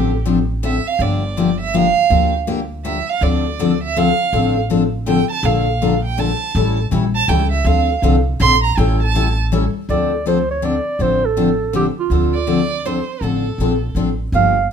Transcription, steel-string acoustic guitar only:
Already playing: D3 F3 C4 D4 A4
0.25 D3 F3 C4 D4 A4
0.63 D3 F3 C4 D4 A4
1.00 D3 F3 A#3 D4 G4
1.37 D3 F3 A#3 D4 G4
1.74 D3 F3 A#3 D4 G4
2.10 D3 F3 A#3 D4 G4
2.47 D3 F3 A#3 D4 G4
2.85 D3 F3 A#3 D4 G4
3.22 D3 F3 C4 D4 A4
3.59 D3 F3 C4 D4 A4
3.96 D3 F3 C4 D4 A4
4.33 D3 F3 C4 D4 A4
4.70 D3 F3 C4 D4 A4
5.06 D3 F3 C4 D4 A4
5.44 D3 F3 A#3 D4 A4
5.82 D3 F3 A#3 D4 A4
6.17 D3 F3 A#3 D4 A4
6.55 E3 G3 C#4 E4 A4
6.91 E3 G3 C#4 E4 A4
7.28 E3 G3 C#4 E4 A4
7.65 D3 F3 C4 D4 A4
8.03 D3 F3 C4 D4 A4
8.40 D3 F3 C4 D4 A4
8.78 E3 G3 C#4 E4 A4
9.15 E3 G3 C#4 E4 A4
9.52 E3 G3 C#4 E4 A4
9.89 D3 F3 C4 D4 A4
10.26 D3 F3 C4 D4 A4
10.62 D3 F3 C4 D4 A4
11.00 D3 F3 C4 D4 A4
11.37 D3 F3 C4 D4 A4
11.73 D3 F3 C4 D4 A4
12.11 D3 F3 C4 D4 A4
12.47 D3 F3 C4 D4 A4
12.85 D3 F3 C4 D4 A4
13.22 D3 F3 C4 D4 A4
13.60 D3 F3 C4 D4 A4
13.96 D3 F3 C4 D4 A4
14.33 D3 F3 A#3 D4 G4

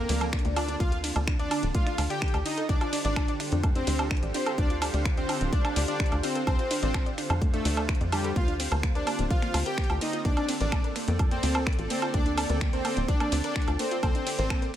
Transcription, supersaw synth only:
Already playing: A#3
0.56 D4
0.80 F4
1.39 D4
1.75 F4
2.10 G4
2.46 D#4
2.69 D4
3.05 D4
3.76 C4
4.34 C4
4.58 D4
5.17 C4
5.53 D4
5.88 D4
6.23 C4
6.47 C4
6.82 C4
7.53 A3
8.12 G3
8.36 F4
8.95 D4
9.31 F4
9.66 G4
10.01 D#4
10.25 D4
10.61 D4
11.32 C4
11.90 C4
12.14 D4
12.73 C4
13.09 D4
13.44 D4
13.80 C4
14.03 C4
14.39 C4

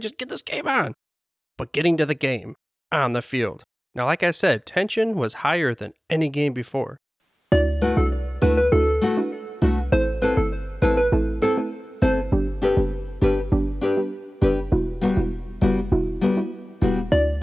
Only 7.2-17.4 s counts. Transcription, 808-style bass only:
7.52 D2
7.97 C2
8.42 D2
8.72 D2
9.62 C2
9.92 A1
10.37 G1
10.82 A1
11.12 A1
12.02 G1
12.32 G1
12.77 F#1
13.22 G1
13.52 G1
14.42 F#1
14.72 E1
15.17 E1
15.62 F#1
15.92 E1
16.82 E1
17.12 D2

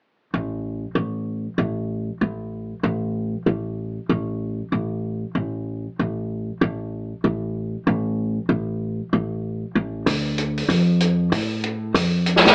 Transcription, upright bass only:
0.34 A1
0.95 A1
1.58 A1
2.21 A1
2.83 A1
3.46 A1
4.09 A1
4.72 A1
5.35 A1
5.99 A1
6.61 A1
7.24 A1
7.87 A1
8.49 A1
9.13 A1
9.75 A1
10.06 D2
10.68 F2
11.32 A2
11.94 F2
12.45 A2

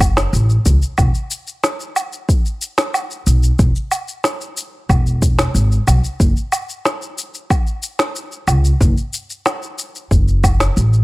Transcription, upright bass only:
Already playing: F#1
0.33 A1
0.66 C#2
0.98 E1
3.27 B1
3.59 E1
4.89 E1
5.54 G#1
5.88 B1
6.20 F#1
8.47 C#2
8.81 F#1
10.11 F#1
10.77 A1

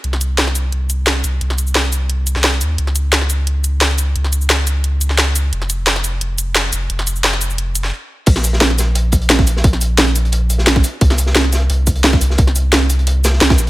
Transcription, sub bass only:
0.04 C2
0.73 C2
1.24 C2
1.41 C2
2.36 C2
2.61 D#2
2.78 C#2
4.16 C#2
5.53 F1
6.21 F1
6.73 F1
6.90 F1
8.27 A#1
9.64 A#1
11.01 C2
11.70 C2
12.21 C2
12.38 C2
13.41 C2
13.58 A#1

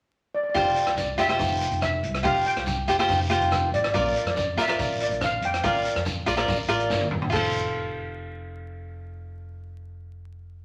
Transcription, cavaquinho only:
0.54 F4 G4 C5
1.18 F4 G4 C5
1.29 F4 G4 C5
2.23 F4 G4 C5
2.88 F4 G4 C5
2.99 F4 G4 C5
3.30 F4 G4 C5
3.94 F4 A#4 D5
4.57 F4 A#4 D5
4.68 F4 A#4 D5
5.63 F4 A#4 D5
6.26 F4 A#4 D5
6.37 F4 A#4 D5
6.69 F4 A#4 D5
7.30 F4 A4
7.36 C5

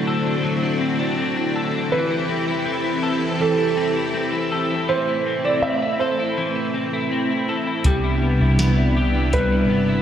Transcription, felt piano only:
Already playing: F#4
1.92 B4
3.41 A4
4.89 C5
5.45 D5
5.62 E5
5.99 C5
7.86 G4
9.33 B4

